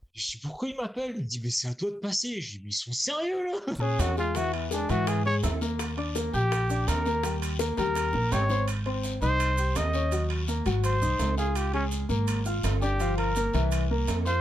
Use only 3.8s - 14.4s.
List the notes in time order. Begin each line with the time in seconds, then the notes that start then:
Already playing: A#2
3.81 C#4 G#4 C#5 C#6, high bongo
3.99 E2 F#4, high bongo, low bongo, high timbale, low timbale, short guiro, maracas
4.17 G#3 F4 G#4 G#5, high bongo, short guiro, maracas
4.35 E3 E4 F#4 E5, high bongo, high timbale, long guiro, maracas
4.54 B3, high timbale
4.71 G#3 D4 G#4 G#5, high bongo, low timbale, short guiro, maracas
4.89 G#2 E3 E4 F#4 E5, high timbale, short guiro, maracas
5.07 G#4, high bongo, high timbale, long guiro, maracas
5.25 G#3 G#4 C#5 G#5, high bongo
5.43 D#2 E4 E5 E6, high bongo, low bongo, high timbale, low timbale, short guiro, maracas
5.61 A#3 A#4 A#5, high bongo, short guiro, maracas
5.79 high bongo, high timbale, long guiro, maracas
5.97 D4 D5 D6, high timbale
6.15 A#3 A#4 A#5, high bongo, low timbale, short guiro, maracas
6.33 A#1 G4 G5 G6, high bongo, short guiro, maracas
6.52 high bongo, high timbale, maracas
6.70 D4 D5 D6, high bongo, maracas
6.88 D#2 A#4, high bongo, low bongo, high timbale, low timbale, short guiro, maracas
7.06 A#3 A#4 A#5, high bongo, short guiro, maracas
7.24 G3 G4 G5, high bongo, high timbale, long guiro, maracas
7.42 high timbale, maracas
7.59 A#3 A#4 A#5, high bongo, low timbale, short guiro, maracas
7.77 D#2 G3 G4 A#4 G5, high bongo, high timbale, short guiro, maracas
7.95 high bongo, high timbale, long guiro, maracas
8.13 A#1 A#3 A#4 A#5, low bongo
8.32 G#1 G4 C#5 G5 G6, high timbale, low timbale, short guiro, maracas
8.49 C4 C5 C6, low bongo, short guiro, maracas
8.68 high timbale, long guiro, maracas
8.86 C4 C5 C6, high timbale
9.03 low timbale, short guiro, maracas
9.22 C2 D#4 C5 D#5 D#6, short guiro, maracas
9.40 high timbale, long guiro, maracas
9.58 G4 G5 G6, maracas
9.75 D#2 D#5, high timbale, low timbale, short guiro, maracas
9.93 C#4 C#5 C#6, short guiro, maracas
10.11 F#3 F#4 F#5, high timbale, long guiro, maracas
10.30 high timbale
10.48 A#3 A#4 A#5, low timbale, short guiro, maracas
10.66 G#1 F#3 F#4 F#5, high timbale, short guiro, maracas
10.84 C5, high timbale, long guiro, maracas
11.02 C2 D#4 D#5 D#6, maracas
11.19 C#2, high timbale, low timbale, short guiro, maracas
11.38 F4 G#4 F5 F6, short guiro, maracas
11.55 G4, high timbale, long guiro, maracas
11.74 G#3 C#4 G#4 G#5, high timbale
11.91 low timbale, short guiro, maracas
12.09 G#1 A#3 A#4 A#5, short guiro, maracas
12.27 high timbale, long guiro, maracas
12.45 F4 F5 F6, maracas
12.63 G1, high timbale, low timbale, short guiro, maracas
12.82 D4 G4 D5 D6, short guiro, maracas
12.99 F3 F4 F5, high timbale, long guiro, maracas
13.18 A#4, high timbale
13.35 A#3 A#4 A#5, low timbale, short guiro, maracas
13.53 C2 E3 E4 E5, high timbale, short guiro, maracas
13.72 high timbale, long guiro, maracas
13.91 A#3 A#4 A#5
14.08 F2, high timbale, low timbale, short guiro, maracas
14.26 F4 C5 F5 F6, short guiro, maracas